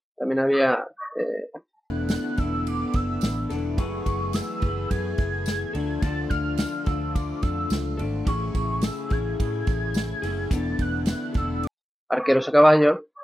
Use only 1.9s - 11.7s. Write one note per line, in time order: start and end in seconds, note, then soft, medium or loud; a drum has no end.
1.90 2.16 E1 loud
1.90 3.76 D3 medium
1.90 2.43 E3 medium
1.90 8.23 A3 medium
1.90 2.39 B3 medium
1.90 3.76 B3 medium
1.90 2.39 D4 loud
1.90 3.74 E4 medium
1.90 2.35 A4 loud
1.90 2.10 F#6 loud
2.09 2.40 F#6 medium
2.09 snare loud
2.09 ride medium
2.09 tambourine medium
2.36 2.83 E1 medium
2.36 3.49 A4 medium
2.36 2.69 E6 medium
2.36 kick loud
2.36 ride medium
2.40 3.52 B3 medium
2.40 3.50 D4 medium
2.67 2.97 D6 loud
2.67 ride medium
2.93 3.17 F#1 medium
2.93 3.51 E6 medium
2.93 kick loud
2.93 ride medium
3.21 3.45 A1 loud
3.21 snare loud
3.21 ride medium
3.21 tambourine medium
3.50 3.78 E1 medium
3.50 3.78 B3 soft
3.50 3.78 D4 medium
3.50 3.78 A4 medium
3.50 snare soft
3.50 ride medium
3.77 4.01 F#1 loud
3.77 5.72 E3 medium
3.77 4.62 F#3 medium
3.77 4.63 A3 medium
3.77 5.72 B3 medium
3.77 4.63 E4 medium
3.77 5.72 G#4 medium
3.77 4.63 G#4 medium
3.77 4.59 B4 loud
3.77 4.36 C#6 medium
3.77 kick loud
3.77 ride medium
4.06 4.40 F#1 loud
4.06 kick medium
4.06 ride medium
4.33 4.91 E6 medium
4.33 snare loud
4.33 ride medium
4.33 tambourine medium
4.60 4.85 F#1 loud
4.60 5.73 B4 medium
4.60 kick loud
4.60 ride medium
4.65 5.75 E4 medium
4.65 5.73 G#4 medium
4.90 5.13 F#2 loud
4.90 6.03 G#6 loud
4.90 kick medium
4.90 ride medium
5.18 5.63 F#1 loud
5.18 kick loud
5.18 ride medium
5.46 snare loud
5.46 ride medium
5.46 tambourine medium
5.73 5.97 D2 loud
5.73 8.24 D3 medium
5.73 8.24 F3 medium
5.73 6.02 A3 medium
5.73 6.03 D4 medium
5.73 8.24 F4 medium
5.73 6.02 A4 medium
5.73 ride medium
6.01 6.25 D2 loud
6.01 6.86 D3 medium
6.01 6.87 F3 medium
6.01 6.92 A3 medium
6.01 6.87 D4 loud
6.01 6.84 A4 loud
6.01 6.29 A6 loud
6.01 kick loud
6.01 ride medium
6.29 6.64 D2 loud
6.29 6.87 F6 loud
6.29 kick medium
6.29 ride medium
6.57 snare loud
6.57 ride medium
6.57 tambourine medium
6.84 7.32 D2 loud
6.84 7.97 A4 medium
6.84 7.16 E6 medium
6.84 kick loud
6.84 ride medium
6.89 8.00 A3 soft
6.89 7.98 D4 medium
7.14 7.44 D6 loud
7.14 kick medium
7.14 ride medium
7.42 7.65 F2 loud
7.42 7.98 E6 medium
7.42 kick loud
7.42 ride medium
7.70 8.00 C#2 loud
7.70 snare loud
7.70 ride medium
7.70 tambourine medium
7.97 8.21 G#1 medium
7.97 8.24 A3 medium
7.97 8.27 D4 medium
7.97 8.26 A4 medium
7.97 ride medium
8.25 8.49 A1 loud
8.25 10.49 C#3 medium
8.25 9.12 A3 medium
8.25 11.67 A3 medium
8.25 9.11 C#4 medium
8.25 11.67 E4 medium
8.25 9.13 E4 medium
8.25 10.49 G#4 medium
8.25 9.08 G#4 medium
8.25 8.85 C#6 medium
8.25 kick loud
8.25 ride medium
8.55 8.88 A1 loud
8.55 kick medium
8.55 ride medium
8.81 9.11 E6 medium
8.81 snare loud
8.81 ride medium
8.81 tambourine medium
9.09 9.33 A1 loud
9.09 10.21 G#4 medium
9.09 10.54 G#6 loud
9.09 kick loud
9.09 ride medium
9.13 10.25 C#4 soft
9.13 10.24 E4 medium
9.40 9.62 A2 loud
9.40 kick medium
9.40 ride medium
9.67 10.12 A1 loud
9.67 kick loud
9.67 ride medium
9.94 snare loud
9.94 ride medium
9.94 tambourine medium
10.22 10.45 F#1 medium
10.22 10.51 C#4 medium
10.22 10.52 E4 medium
10.22 10.51 G#4 medium
10.22 snare soft
10.22 open hi-hat medium
10.22 ride medium
10.50 10.73 E1 loud
10.50 11.67 D3 medium
10.50 11.40 E3 medium
10.50 11.36 B3 medium
10.50 11.67 B3 medium
10.50 11.36 D4 medium
10.50 11.32 A4 loud
10.50 10.80 A6 loud
10.50 kick loud
10.50 hi-hat pedal medium
10.50 ride medium
10.79 11.13 E1 loud
10.79 11.06 F#6 loud
10.79 kick medium
10.79 ride medium
11.06 11.38 F#6 loud
11.06 snare loud
11.06 ride medium
11.06 tambourine medium
11.33 11.67 E1 medium
11.33 11.67 A4 medium
11.33 11.66 E6 medium
11.33 kick loud
11.33 ride medium
11.37 11.67 D4 medium
11.41 11.67 B3 soft
11.63 11.67 D6 medium
11.63 ride medium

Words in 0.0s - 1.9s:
también había eh,